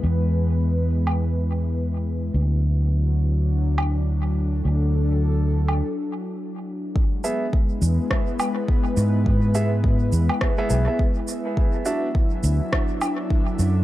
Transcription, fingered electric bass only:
X:1
M:4/4
L:1/8
Q:"Swing 16ths" 1/4=104
K:Emix
V:1 name="Fingered electric bass" clef=bass
E,,8 | D,,8 | D,,4 z4 | z3 E,, z3 G,,- |
G,,3 E,, z B,,, z2 | z3 D,, z3 F,, |]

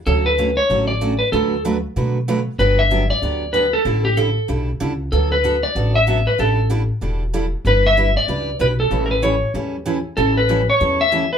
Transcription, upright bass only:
X:1
M:4/4
L:1/8
Q:"Swing" 1/4=190
K:D
V:1 name="Upright bass" clef=bass
D,,4 A,,,4 | D,,4 B,,4 | G,,,4 D,,4 | A,,,4 B,,,2 C,,2 |
D,,4 A,,,4 | A,,,4 E,,,4 | G,,,4 C,,2 B,,,2 | A,,,4 E,,4 |
A,,,4 E,,4 |]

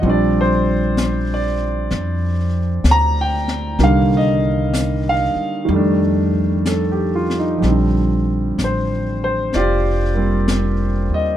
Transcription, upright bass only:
X:1
M:4/4
L:1/8
Q:"Swing" 1/4=63
K:Bb
V:1 name="Upright bass" clef=bass
B,,,4 F,,2 D,,2 | C,,3 z F,,4 | B,,,2 A,,,2 F,,,3 E,, |]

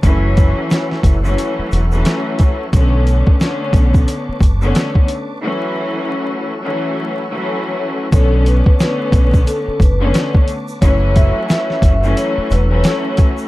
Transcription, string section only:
X:1
M:4/4
L:1/16
Q:"Swing 16ths" 1/4=89
K:Bm
V:1 name="String section"
[E,F,A,C]6 z [E,F,A,C]4 [E,F,A,C]4- [E,F,A,C] | [D,A,B,C]4 [D,A,B,C]6 z [D,A,B,C]3 z2 | [E,F,A,C]6 z [E,F,A,C]4 [E,F,A,C]4- [E,F,A,C] | [D,A,B,C]4 [D,A,B,C]6 z [D,A,B,C]3 z2 |
[E,F,A,C]6 z [E,F,A,C]4 [E,F,A,C]4- [E,F,A,C] |]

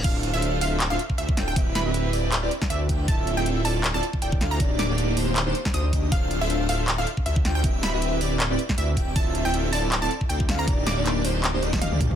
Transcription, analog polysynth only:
X:1
M:4/4
L:1/16
Q:"Swing 16ths" 1/4=158
K:Ddor
V:1 name="Analog polysynth"
[DFAcf]3 [DFAcf]3 [DFAce]2 z [DFAce] z2 [DFAce] z [DFAcg]2 | [CEGBe]3 [CEGBe]3 [CEGBd]2 z [CEGBd] z2 [CEGBd] z [CEGBg]2 | [CEFAe]3 [CEFAe]3 [CEFAd]2 z [CEFAd] z2 [CEFAd] z [CEFAf]2 | [_B,D_EGd]3 [B,DEGd]3 [B,DEGc]2 z [B,DEGc] z2 [B,DEGc] z [B,DEG_e]2 |
[DFAcf]3 [DFAcf]3 [DFAce]2 z [DFAce] z2 [DFAce] z [DFAcg]2 | [CEGBe]3 [CEGBe]3 [CEGBd]2 z [CEGBd] z2 [CEGBd] z [CEGBg]2 | [CEFAe]3 [CEFAe]3 [CEFAd]2 z [CEFAd] z2 [CEFAd] z [CEFAf]2 | [_B,D_EGd]3 [B,DEGd]3 [B,DEGc]2 z [B,DEGc] [B,DEG_e]3 [B,DEGd]2 z |]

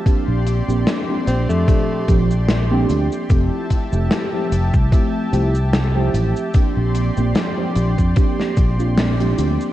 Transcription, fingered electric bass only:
X:1
M:4/4
L:1/16
Q:"Swing 16ths" 1/4=74
K:Bblyd
V:1 name="Fingered electric bass" clef=bass
z B,,,2 B,,, z2 B,,, F,, z2 B,,,4 D,, z | F,,, z2 F,,, z2 F,,, C,, z2 C,,4 A,,, z | z B,,,2 B,,, z2 B,,, F,, z2 B,,,4 D,, z |]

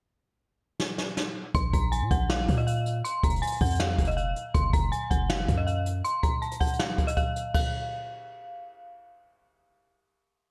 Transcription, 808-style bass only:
X:1
M:4/4
L:1/16
Q:1/4=160
K:Gblyd
V:1 name="808-style bass" clef=bass
z16 | B,,,2 B,,,3 B,, B,,,4 B,,6 | z2 F,,,2 z2 F,,4 F,,,4 z2 | G,,,2 G,,,2 z2 G,,,4 G,,6 |
z16 | z16 | z16 |]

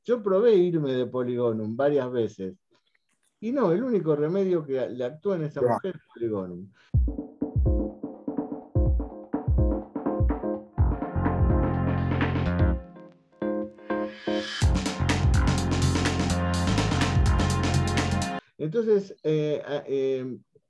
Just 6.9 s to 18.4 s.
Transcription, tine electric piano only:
X:1
M:4/4
L:1/16
Q:"Swing 16ths" 1/4=125
K:Fm
V:1 name="Tine electric piano"
z6 [A,EFc]2 z6 z [A,EFc] | z6 [A,EFc]2 z2 [A,EFc] z2 [A,EFc] z2 | z6 [A,EFc]2 z6 z [A,EFc] | z6 [A,EFc]2 z2 [A,EFc] z2 [A,EFc] z2 |
z16 | z16 |]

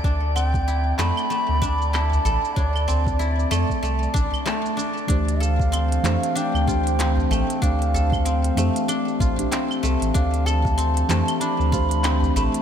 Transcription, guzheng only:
X:1
M:4/4
L:1/16
Q:"Swing 16ths" 1/4=95
K:Ddor
V:1 name="Guzheng"
D z C2 E z A,2 A,2 D z E z A z | D z C2 E z A,2 A,2 D2 A, z D2 | D2 A2 C2 A, z D2 F2 C2 A, z | D2 A2 C2 A, z D2 F2 C2 A, z |
D2 A2 C2 A, z D2 F2 C2 A, z |]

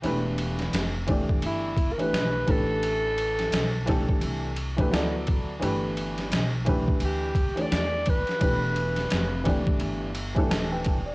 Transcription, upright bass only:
X:1
M:4/4
L:1/16
Q:"Swing 16ths" 1/4=86
K:Gmix
V:1 name="Upright bass" clef=bass
E,,,4 F,,,3 z G,,,4 B,,,2 A,,,2- | A,,,4 B,,,3 z C,,4 D,,4 | G,,,4 B,,,3 z D,,4 E,,3 z | E,,,4 F,,,3 z G,,,4 _E,,,4 |]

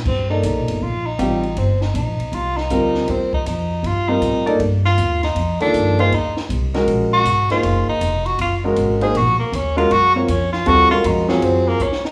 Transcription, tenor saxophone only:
X:1
M:4/4
L:1/8
Q:"Swing" 1/4=158
K:Eblyd
V:1 name="Tenor saxophone"
C E E2 F E3 | C E E2 F E3 | C E E2 F E3 | z F2 E2 D2 F |
E z4 _G2 F- | F E2 _G F z2 _A | _G B, _D F G B, D F | _G F E _D C B, D E |]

